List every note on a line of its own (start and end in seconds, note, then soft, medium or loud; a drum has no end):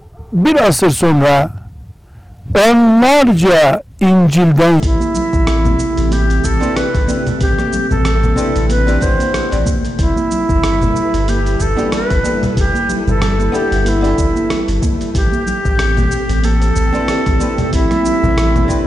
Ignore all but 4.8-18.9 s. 4.83 4.98 A1 medium
4.83 9.95 C3 medium
4.83 9.95 A3 medium
4.83 6.14 E4 loud
4.83 9.95 G4 medium
4.83 kick loud
4.83 open hi-hat medium
4.83 shaker soft
5.00 high conga medium
5.00 shaker soft
5.14 low conga medium
5.14 shaker medium
5.33 5.75 A1 medium
5.33 kick loud
5.33 shaker soft
5.47 cross-stick loud
5.47 open hi-hat medium
5.47 shaker medium
5.65 high conga medium
5.65 low conga medium
5.65 shaker soft
5.79 shaker medium
5.97 6.40 A1 loud
5.97 open hi-hat soft
5.97 shaker soft
6.11 6.46 G4 medium
6.11 open hi-hat medium
6.11 high conga medium
6.11 shaker soft
6.30 open hi-hat soft
6.30 shaker soft
6.44 6.59 A1 loud
6.44 6.78 A4 loud
6.44 kick medium
6.44 shaker medium
6.60 7.04 C4 medium
6.60 7.05 D4 medium
6.60 7.05 E4 medium
6.60 7.05 G4 medium
6.60 7.06 B4 loud
6.60 high conga medium
6.60 shaker soft
6.76 7.27 B4 loud
6.76 cross-stick loud
6.76 open hi-hat medium
6.76 shaker soft
6.94 7.06 A1 medium
6.94 kick loud
6.94 open hi-hat soft
6.94 shaker soft
7.07 7.24 C4 medium
7.07 7.24 D4 medium
7.07 7.25 E4 medium
7.07 7.25 G4 medium
7.07 7.25 B4 medium
7.07 high conga loud
7.07 shaker medium
7.27 open hi-hat soft
7.27 low conga medium
7.27 shaker soft
7.41 7.56 A1 medium
7.41 7.88 G4 loud
7.41 kick loud
7.41 open hi-hat medium
7.41 shaker soft
7.59 cross-stick soft
7.59 high conga loud
7.59 shaker soft
7.73 low conga medium
7.73 shaker medium
7.91 8.34 A1 medium
7.91 8.66 A4 loud
7.91 low conga medium
7.91 shaker soft
8.05 cross-stick loud
8.05 open hi-hat medium
8.05 shaker soft
8.23 high conga medium
8.23 low conga medium
8.23 shaker soft
8.36 8.83 C4 medium
8.36 8.83 D4 medium
8.36 8.84 E4 medium
8.36 8.84 G4 medium
8.36 8.84 B4 loud
8.36 shaker medium
8.56 8.98 A1 loud
8.56 open hi-hat soft
8.56 shaker soft
8.69 9.04 B4 loud
8.69 open hi-hat medium
8.69 high conga medium
8.69 shaker soft
8.87 8.99 C4 medium
8.87 8.99 D4 medium
8.87 8.99 E4 medium
8.87 9.00 G4 medium
8.87 9.00 B4 medium
8.87 open hi-hat soft
8.87 shaker soft
9.01 9.17 A1 medium
9.01 9.49 B3 loud
9.01 9.47 C4 loud
9.01 9.48 D4 medium
9.01 9.48 E4 medium
9.01 9.48 G4 medium
9.01 9.67 C5 loud
9.01 kick loud
9.01 shaker medium
9.19 open hi-hat soft
9.19 high conga medium
9.19 shaker soft
9.34 cross-stick medium
9.34 open hi-hat medium
9.34 shaker soft
9.51 9.64 A1 medium
9.51 9.60 C4 medium
9.51 9.60 D4 medium
9.51 9.60 E4 medium
9.51 9.61 G4 medium
9.51 9.61 D5 medium
9.51 open hi-hat soft
9.51 shaker soft
9.66 kick loud
9.66 high conga medium
9.66 shaker medium
9.85 open hi-hat soft
9.85 shaker soft
9.98 10.14 G1 loud
9.98 15.11 G3 medium
9.98 15.11 E4 medium
9.98 11.31 E4 loud
9.98 15.11 A4 medium
9.98 15.11 B4 loud
9.98 kick loud
9.98 open hi-hat medium
9.98 shaker soft
10.16 high conga medium
10.16 shaker soft
10.31 low conga medium
10.31 shaker medium
10.49 10.91 G1 medium
10.49 kick loud
10.49 shaker soft
10.64 cross-stick loud
10.64 open hi-hat medium
10.64 shaker soft
10.81 high conga medium
10.81 low conga medium
10.81 shaker soft
10.96 shaker medium
11.14 11.56 G1 loud
11.14 open hi-hat soft
11.14 shaker soft
11.28 11.63 G4 loud
11.28 open hi-hat medium
11.28 high conga medium
11.28 shaker soft
11.46 open hi-hat soft
11.46 shaker soft
11.60 11.75 G1 medium
11.60 11.93 A4 loud
11.60 kick medium
11.60 shaker medium
11.77 12.20 B3 medium
11.77 12.21 D4 medium
11.77 12.21 E4 medium
11.77 12.22 G4 medium
11.77 12.22 A4 loud
11.77 high conga medium
11.77 shaker soft
11.92 12.40 B4 loud
11.92 cross-stick medium
11.92 open hi-hat medium
11.92 shaker soft
12.10 12.22 G1 medium
12.10 kick loud
12.10 open hi-hat soft
12.10 shaker soft
12.23 12.40 B3 medium
12.23 12.40 D4 medium
12.23 12.41 E4 medium
12.23 12.41 G4 medium
12.23 12.41 A4 medium
12.23 high conga loud
12.23 shaker medium
12.43 open hi-hat soft
12.43 low conga medium
12.43 shaker soft
12.57 12.72 G1 loud
12.57 13.05 G4 loud
12.57 kick loud
12.57 open hi-hat medium
12.57 shaker soft
12.74 high conga medium
12.74 shaker soft
12.89 low conga medium
12.89 shaker medium
13.07 13.49 G1 medium
13.07 13.57 A4 loud
13.07 low conga medium
13.07 shaker soft
13.22 cross-stick loud
13.22 open hi-hat medium
13.22 shaker soft
13.39 high conga medium
13.39 shaker soft
13.52 13.99 B3 medium
13.52 13.99 D4 medium
13.52 14.00 E4 medium
13.52 14.00 G4 medium
13.52 13.90 G4 medium
13.52 14.00 A4 loud
13.52 shaker medium
13.72 14.14 G1 loud
13.72 open hi-hat soft
13.72 shaker soft
13.85 14.84 E4 medium
13.85 open hi-hat medium
13.85 high conga medium
13.85 shaker soft
14.01 15.12 B3 medium
14.01 15.12 D4 medium
14.01 15.13 E4 medium
14.01 open hi-hat soft
14.01 shaker soft
14.05 15.14 G4 medium
14.05 15.15 A4 loud
14.18 14.33 G1 medium
14.18 kick loud
14.18 shaker medium
14.35 high conga medium
14.35 shaker soft
14.50 cross-stick medium
14.50 open hi-hat medium
14.50 shaker soft
14.68 14.80 G1 medium
14.68 open hi-hat soft
14.68 shaker soft
14.82 kick loud
14.82 high conga medium
14.82 shaker medium
15.01 open hi-hat soft
15.01 shaker soft
15.14 15.30 A1 loud
15.14 18.87 A3 medium
15.14 18.87 C4 medium
15.14 18.87 G4 medium
15.14 16.46 G4 loud
15.14 kick loud
15.14 open hi-hat medium
15.14 shaker soft
15.32 high conga medium
15.32 shaker soft
15.46 low conga medium
15.46 shaker medium
15.65 16.08 A1 loud
15.65 kick loud
15.65 shaker soft
15.79 cross-stick loud
15.79 open hi-hat medium
15.79 shaker soft
15.97 high conga medium
15.97 low conga medium
15.97 shaker soft
16.11 shaker medium
16.29 16.72 A1 loud
16.29 open hi-hat soft
16.29 shaker soft
16.42 17.73 A4 loud
16.42 open hi-hat medium
16.42 high conga medium
16.42 shaker soft
16.62 open hi-hat soft
16.62 shaker soft
16.76 16.91 A1 medium
16.76 kick medium
16.76 shaker medium
16.93 17.36 C4 loud
16.93 17.37 D4 medium
16.93 17.37 E4 medium
16.93 17.38 G4 medium
16.93 17.38 B4 loud
16.93 high conga medium
16.93 shaker soft
17.08 cross-stick medium
17.08 open hi-hat medium
17.08 shaker soft
17.26 17.38 A1 medium
17.26 kick loud
17.26 open hi-hat soft
17.26 shaker soft
17.39 17.56 C4 medium
17.39 17.57 D4 medium
17.39 17.57 E4 medium
17.39 17.57 G4 medium
17.39 17.58 B4 medium
17.39 high conga medium
17.39 shaker medium
17.58 open hi-hat soft
17.58 low conga medium
17.58 shaker soft
17.73 17.88 A1 loud
17.73 18.87 E4 loud
17.73 kick loud
17.73 open hi-hat medium
17.73 shaker soft
17.91 cross-stick soft
17.91 open hi-hat soft
17.91 high conga medium
17.91 low conga medium
17.91 shaker soft
18.05 low conga medium
18.05 shaker medium
18.23 18.65 A1 medium
18.23 low conga medium
18.23 shaker soft
18.38 cross-stick loud
18.38 open hi-hat medium
18.38 shaker soft
18.55 high conga medium
18.55 low conga medium
18.55 shaker soft
18.68 18.87 C4 medium
18.68 18.87 D4 medium
18.68 18.87 E4 medium
18.68 18.87 G4 medium
18.68 18.87 B4 medium
18.68 kick medium
18.68 shaker medium